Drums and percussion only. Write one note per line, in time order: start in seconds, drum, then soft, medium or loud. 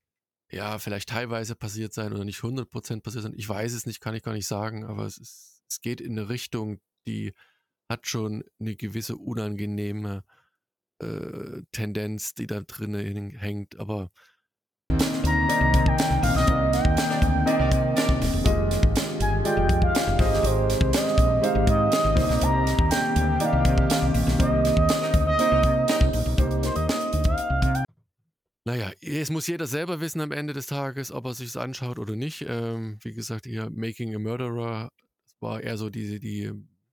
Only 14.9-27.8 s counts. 14.99 snare loud
14.99 closed hi-hat loud
15.13 snare soft
15.25 closed hi-hat medium
15.50 closed hi-hat medium
15.74 kick loud
15.74 closed hi-hat medium
15.86 kick medium
15.98 snare loud
15.98 closed hi-hat loud
16.23 open hi-hat medium
16.37 snare soft
16.47 kick loud
16.47 closed hi-hat medium
16.73 snare soft
16.73 closed hi-hat medium
16.85 kick loud
16.97 snare loud
16.97 closed hi-hat loud
17.11 snare soft
17.22 kick medium
17.22 closed hi-hat medium
17.47 closed hi-hat medium
17.72 kick loud
17.72 closed hi-hat medium
17.97 snare loud
17.97 closed hi-hat loud
18.09 kick medium
18.22 snare soft
18.22 open hi-hat medium
18.46 kick loud
18.46 closed hi-hat loud
18.71 snare soft
18.71 closed hi-hat medium
18.83 kick loud
18.96 snare loud
18.96 closed hi-hat loud
19.21 closed hi-hat medium
19.45 closed hi-hat medium
19.69 kick loud
19.69 closed hi-hat medium
19.82 kick medium
19.95 snare loud
19.95 closed hi-hat loud
20.19 kick loud
20.19 snare soft
20.19 open hi-hat medium
20.34 snare soft
20.44 closed hi-hat loud
20.70 snare soft
20.70 closed hi-hat medium
20.81 kick loud
20.93 snare loud
20.93 closed hi-hat loud
21.07 snare soft
21.18 kick medium
21.18 closed hi-hat medium
21.44 closed hi-hat medium
21.67 kick loud
21.67 closed hi-hat medium
21.92 snare loud
21.92 closed hi-hat loud
22.17 kick loud
22.17 snare soft
22.17 open hi-hat medium
22.30 snare soft
22.41 closed hi-hat loud
22.67 snare soft
22.67 closed hi-hat medium
22.79 kick loud
22.91 snare loud
22.91 closed hi-hat loud
23.16 closed hi-hat medium
23.40 closed hi-hat medium
23.65 kick loud
23.65 closed hi-hat medium
23.78 kick medium
23.90 snare loud
23.90 closed hi-hat loud
24.14 open hi-hat medium
24.28 snare soft
24.40 kick loud
24.40 closed hi-hat loud
24.65 snare soft
24.65 closed hi-hat medium
24.77 kick loud
24.89 snare loud
24.89 closed hi-hat loud
25.02 snare soft
25.14 kick medium
25.14 closed hi-hat medium
25.39 closed hi-hat medium
25.63 kick loud
25.63 closed hi-hat medium
25.88 snare loud
25.88 closed hi-hat loud
26.01 kick loud
26.13 open hi-hat medium
26.38 kick loud
26.38 closed hi-hat medium
26.51 closed hi-hat soft
26.63 snare soft
26.63 closed hi-hat medium
26.76 closed hi-hat soft
26.89 snare loud
27.01 closed hi-hat soft
27.13 closed hi-hat medium
27.24 kick medium
27.24 closed hi-hat soft
27.38 closed hi-hat medium
27.62 kick medium
27.62 closed hi-hat medium
27.75 closed hi-hat soft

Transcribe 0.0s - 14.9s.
ja vielleicht teilweise passiert sein oder nicht 100% passiert sein. Ich weiß es nicht, kann ich gar nicht sagen, aber es ist, es geht in eine Richtung, die hat schon eine gewisse unangenehme äh, Tendenz, die da drinnen hängt, aber